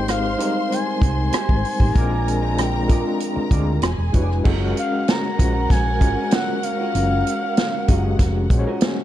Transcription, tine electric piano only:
0.00 0.38 G#3 medium
0.00 0.39 C4 medium
0.00 0.39 D#4 medium
0.00 1.98 G4 medium
0.00 0.40 A#4 medium
0.00 0.36 C5 medium
0.38 1.54 G3 medium
0.38 1.53 G#3 medium
0.38 1.54 C4 medium
0.38 1.54 D#4 medium
0.38 1.55 A#4 medium
1.95 2.38 G#3 medium
1.95 2.39 C4 medium
1.95 2.39 D4 medium
1.95 2.39 F4 medium
1.95 2.40 A#4 loud
2.41 2.85 G#3 medium
2.41 2.85 C4 medium
2.41 2.86 D4 medium
2.41 2.86 F4 medium
2.41 2.86 C5 medium
2.88 3.46 G#3 medium
2.88 3.46 C4 medium
2.88 3.47 D4 medium
2.88 3.47 F4 medium
2.88 3.47 G#4 medium
3.51 3.82 G#3 medium
3.51 3.83 C4 medium
3.51 3.83 D4 medium
3.51 3.83 F4 medium
3.51 3.84 A#4 medium
4.12 4.42 G#3 medium
4.12 4.42 D4 medium
4.12 4.43 E4 medium
4.12 4.43 F#4 medium
4.12 4.43 B4 medium
4.44 5.31 G#3 loud
4.44 5.31 C#4 medium
4.44 5.32 F#4 medium
4.44 4.52 A4 medium
4.53 5.35 A#4 loud
5.38 5.96 G#3 medium
5.38 5.96 C#4 medium
5.38 5.97 F#4 medium
5.38 5.97 C5 medium
6.00 7.15 G#3 medium
6.00 7.16 C#4 medium
6.00 7.16 F#4 medium
6.00 7.17 A#4 medium
7.88 8.46 G#3 medium
7.88 8.46 C#4 medium
7.88 8.47 F#4 medium
7.88 7.96 G4 medium
7.97 8.50 G#4 medium
8.50 9.04 G#3 medium
8.50 9.04 C#4 medium
8.50 9.04 F#4 medium
8.50 8.59 C5 medium
8.50 8.80 F#5 medium
8.59 9.04 C#5 medium
8.83 9.04 G#5 medium

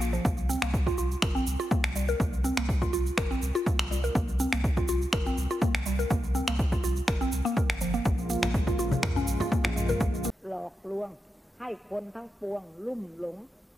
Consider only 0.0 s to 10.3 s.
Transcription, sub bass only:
0.00 0.19 A#1 medium
0.25 0.56 C2 loud
0.62 0.92 C2 medium
0.98 1.15 C2 medium
1.22 1.39 G1 medium
1.47 1.56 C2 loud
1.84 2.14 C2 medium
2.20 2.51 C2 loud
2.57 2.87 C2 medium
2.93 3.10 C2 medium
3.17 3.35 G1 medium
3.42 3.51 C2 loud
3.79 4.09 C2 medium
4.15 4.46 C2 loud
4.53 4.83 C2 medium
4.89 5.05 C2 medium
5.13 5.30 G1 medium
5.37 5.46 C2 loud
5.75 6.05 C2 medium
6.11 6.41 C2 loud
6.48 6.78 C2 medium
6.83 7.00 C2 medium
7.08 7.25 G1 medium
7.32 7.41 C2 loud
7.69 7.99 G1 medium
8.05 8.36 A#1 loud
8.43 8.73 A#1 medium
8.78 8.96 A#1 medium
9.03 9.20 F2 medium
9.28 9.36 A#1 loud
9.65 9.95 A#1 medium
10.01 10.30 A#1 loud

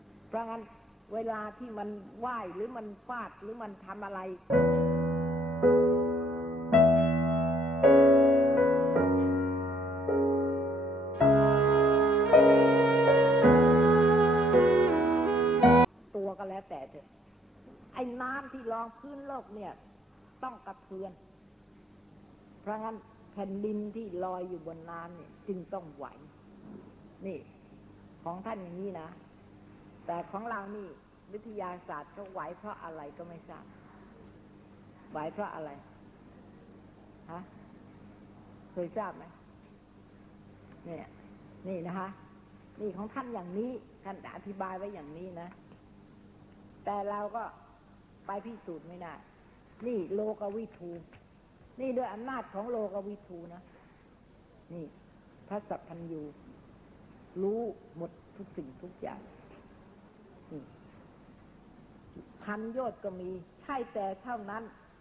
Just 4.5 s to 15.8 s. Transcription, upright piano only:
4.52 5.59 E2 soft
4.52 5.62 B4 soft
5.62 6.69 B3 soft
5.62 6.69 G#4 soft
5.62 6.69 B4 soft
6.72 7.79 E2 soft
6.72 7.79 E5 medium
7.83 8.91 C#4 soft
7.83 8.91 G#4 soft
7.83 8.55 B4 soft
7.83 8.54 C#5 medium
8.57 8.92 B4 soft
8.95 10.04 F#2 soft
8.95 10.07 A#4 soft
10.08 11.17 C#4 soft
10.08 11.17 G#4 soft
10.08 11.17 A#4 soft
11.20 12.30 C#2 soft
11.20 12.29 E5 medium
12.33 13.39 C#4 soft
12.33 13.39 G#4 soft
12.33 13.40 B4 soft
12.33 13.03 D#5 medium
13.07 13.41 C#5 soft
13.43 14.50 E2 soft
13.43 14.52 B4 medium
14.53 15.59 B3 soft
14.53 15.59 G#4 soft
14.53 15.59 B4 soft
15.63 15.85 E2 medium
15.63 15.85 F#5 medium

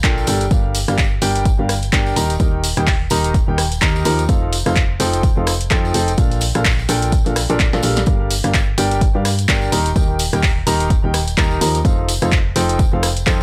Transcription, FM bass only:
0.04 0.25 A#1 medium
0.27 0.49 G1 medium
0.51 0.85 G1 loud
0.88 1.20 G1 medium
1.22 1.56 G1 medium
1.59 1.91 G1 medium
1.93 2.14 G1 medium
2.16 2.38 D#1 medium
2.40 2.74 D#1 medium
2.77 3.09 D#1 medium
3.11 3.45 D#1 medium
3.48 3.80 D#1 medium
3.82 4.03 D#2 loud
4.05 4.27 D#2 medium
4.29 4.63 F1 medium
4.66 4.98 F1 loud
5.00 5.34 F1 medium
5.37 5.69 F1 medium
5.71 5.92 F2 loud
5.94 6.16 F1 loud
6.18 6.52 A#1 loud
6.55 6.87 A#1 medium
6.89 7.23 A#1 medium
7.26 7.47 A#1 medium
7.50 7.71 A#1 loud
7.73 7.81 A#1 medium
7.83 8.05 A#1 loud
8.07 8.41 G1 loud
8.44 8.76 G1 loud
8.78 9.12 G1 medium
9.15 9.47 G2 medium
9.49 9.70 G1 loud
9.72 9.94 D#1 loud
9.96 10.30 D#1 loud
10.33 10.65 D#1 loud
10.67 11.01 D#1 medium
11.04 11.36 D#1 medium
11.38 11.59 D#1 loud
11.61 11.83 D#2 loud
11.85 12.19 F1 loud
12.22 12.54 F1 medium
12.56 12.90 F1 medium
12.93 13.25 F1 medium
13.27 13.42 F2 loud

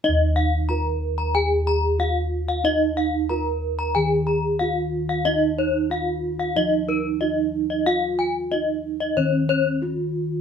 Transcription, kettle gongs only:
0.04 1.96 D#4 medium
0.09 3.93 D#2 medium
0.69 0.77 F4 soft
2.00 2.08 F4 soft
2.64 4.56 D#4 medium
3.31 3.39 F4 soft
3.96 5.87 D#3 medium
4.61 4.69 F4 soft
5.26 7.17 D#4 medium
5.91 5.99 F4 soft
6.57 8.48 F3 medium
7.21 7.29 F4 soft
7.87 8.51 F4 soft
8.52 8.60 F4 soft
9.17 10.41 D#3 medium
9.82 9.90 F4 soft

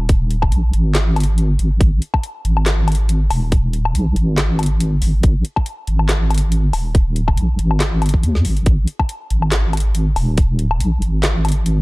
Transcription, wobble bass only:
0.00 0.51 D#1 loud
0.52 0.72 A#1 medium
0.73 1.58 G#1 loud
1.59 1.79 G#1 medium
1.81 2.01 G#1 loud
2.45 3.29 G#1 loud
3.31 3.94 D#1 loud
3.95 4.15 A#1 medium
4.17 5.01 G#1 loud
5.02 5.22 G#1 medium
5.24 5.43 G#1 loud
5.88 6.72 G#1 loud
7.38 7.58 A#1 medium
7.59 8.25 G#1 loud
8.23 8.47 D#2 loud
8.45 8.65 G#1 medium
8.66 8.86 G#1 loud
9.31 10.15 G#1 loud
10.17 10.79 D#1 loud
10.81 11.01 A#1 loud
11.02 11.81 G#1 loud

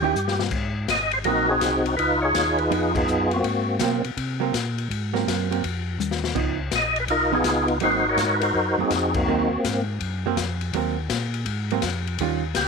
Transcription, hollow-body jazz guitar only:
0.02 0.14 D#3 medium
0.02 0.14 C#4 medium
0.02 0.15 E4 medium
0.02 0.15 G4 medium
1.25 1.47 F#3 medium
1.25 1.47 A#3 medium
1.25 1.47 C4 medium
2.71 2.92 F3 medium
2.71 2.92 B3 medium
2.71 2.93 D#4 medium
3.81 4.02 F#3 medium
3.81 4.02 A#3 medium
3.81 4.03 C4 medium
4.40 4.51 F#3 medium
4.40 4.52 A#3 medium
4.40 4.52 C4 medium
5.13 5.48 F#3 medium
5.13 5.48 A#3 medium
5.13 5.48 C4 medium
5.51 5.62 F#3 medium
5.51 5.62 A#3 medium
5.51 5.62 C4 medium
6.35 6.57 F3 medium
6.35 6.57 B3 medium
6.35 6.58 D#4 medium
7.32 7.43 F3 medium
7.32 7.43 B3 medium
7.32 7.44 D#4 medium
7.81 8.03 F#3 medium
7.81 8.03 A#3 medium
7.81 8.03 C4 medium
8.78 8.89 F#3 soft
8.78 8.90 A#3 medium
8.78 8.90 C4 medium
9.28 9.49 F#3 medium
9.28 9.49 A#3 medium
9.28 9.50 C4 medium
10.26 10.36 F#3 medium
10.26 10.37 A#3 medium
10.26 10.37 C4 medium
10.74 10.95 F#3 medium
10.74 10.96 A#3 medium
10.74 10.96 C4 medium
11.72 11.82 F#3 medium
11.72 11.82 A#3 medium
11.72 11.82 C4 medium
12.21 12.42 D#3 medium
12.21 12.42 G3 medium
12.21 12.42 C#4 medium
12.21 12.42 F4 medium

